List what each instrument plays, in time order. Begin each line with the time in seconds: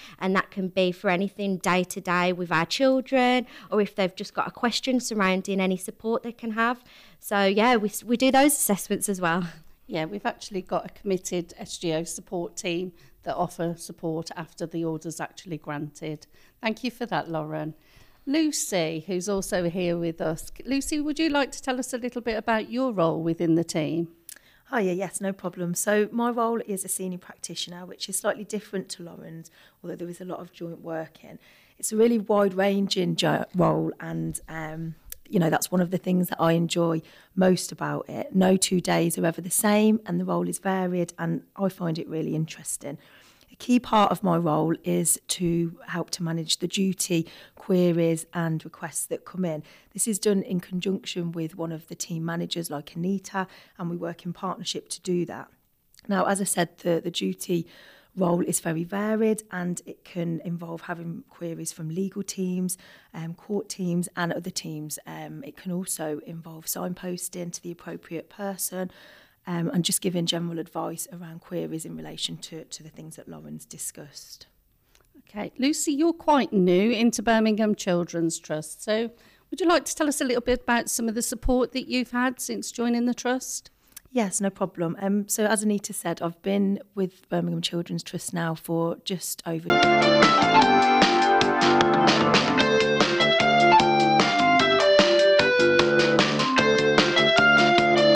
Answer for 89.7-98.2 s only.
Already playing: analog synth pad C4 D4 F4 A4, lead electric guitar F5
89.82 fingered electric bass D2, vibraphone F4, kick, closed hi-hat
90.02 vibraphone E4, lead electric guitar D5, closed hi-hat
90.22 vibraphone D4, lead electric guitar E5, snare, closed hi-hat
90.38 lead electric guitar F5 G5
90.42 fingered electric bass A1, vibraphone C4, kick, closed hi-hat
90.54 lead electric guitar A5
90.60 fingered electric bass G1, analog synth pad B3 D4 F4 A4, vibraphone G4, lead electric guitar G5, kick, closed hi-hat
90.82 closed hi-hat
91.02 vibraphone F4, snare, closed hi-hat
91.21 vibraphone G4, closed hi-hat
91.41 fingered electric bass G1, kick, closed hi-hat
91.61 fingered electric bass G1, vibraphone F4, snare, closed hi-hat
91.80 fingered electric bass D2, vibraphone F4, kick
91.94 high tom
92.01 vibraphone E4
92.07 snare
92.21 vibraphone D4, mid tom
92.34 snare
92.40 vibraphone C4
92.48 floor tom
92.59 fingered electric bass D2, vibraphone A4, lead electric guitar C5, kick, closed hi-hat
92.80 fingered electric bass D2, kick, closed hi-hat
93.00 vibraphone F4, snare, closed hi-hat
93.20 fingered electric bass D2, vibraphone G4, lead electric guitar E5, closed hi-hat
93.40 fingered electric bass D2, lead electric guitar F5, kick, closed hi-hat
93.60 vibraphone F4, closed hi-hat
93.72 lead electric guitar A5
93.79 fingered electric bass D2, vibraphone F4, lead electric guitar G5, kick, closed hi-hat
94.00 vibraphone E4, closed hi-hat
94.20 vibraphone D4, lead electric guitar F5, snare, closed hi-hat
94.39 fingered electric bass G#1, vibraphone C4, kick, closed hi-hat
94.59 fingered electric bass G1, vibraphone G4, lead electric guitar E5, kick, closed hi-hat
94.80 lead electric guitar D5, closed hi-hat
94.99 vibraphone F4, snare, closed hi-hat
95.19 vibraphone G4, closed hi-hat
95.39 fingered electric bass G1, lead electric guitar B4, kick, closed hi-hat
95.59 fingered electric bass G1, vibraphone F4, closed hi-hat
95.79 fingered electric bass D2, vibraphone F4, kick, snare, closed hi-hat
95.99 vibraphone E4, snare, closed hi-hat
96.19 vibraphone D4, snare, closed hi-hat
96.39 vibraphone C4, snare, closed hi-hat
96.58 fingered electric bass D2, vibraphone A4, lead electric guitar C5, kick, closed hi-hat
96.78 fingered electric bass D2, kick, closed hi-hat
96.98 vibraphone F4, snare, closed hi-hat
97.16 fingered electric bass D2, vibraphone G4, lead electric guitar E5, closed hi-hat
97.36 fingered electric bass D2, lead electric guitar F5, kick, closed hi-hat
97.57 vibraphone F4, lead electric guitar F5, snare, closed hi-hat
97.78 fingered electric bass D2, vibraphone F4, kick, closed hi-hat
97.96 vibraphone E4, lead electric guitar D5, closed hi-hat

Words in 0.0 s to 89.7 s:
and that can be for anything day to day with our children, or if they've just got a question surrounding any support they can have. So, yeah, we, we do those assessments as well. Yeah, we've actually got a committed SGO support team that offer support after the order's actually granted. Thank you for that, Lauren. Lucy, who's also here with us. Lucy, would you like to tell us a little bit about your role within the team? Oh, yeah, yes, no problem. So my role is a senior practitioner, which is slightly different to Lauren's, although there is a lot of joint working. It's a really wide-ranging jo- role, and um, you know, that's one of the things that I enjoy most about it. No two days are ever the same, and the role is varied, and I find it really interesting. A key part of my role is to help to manage the duty, queries, and requests that come in. This is done in conjunction with one of the team managers, like Anita, and we work in partnership to do that. Now, as I said, the, the duty role is very varied and it can involve having queries from legal teams, um, court teams, and other teams. Um, it can also involve signposting to the appropriate person. Um, and just giving general advice around queries in relation to, to the things that Lauren's discussed. Okay, Lucy, you're quite new into Birmingham Children's Trust, so would you like to tell us a little bit about some of the support that you've had since joining the Trust? Yes, no problem. Um, so, as Anita said, I've been with Birmingham Children's Trust now for just over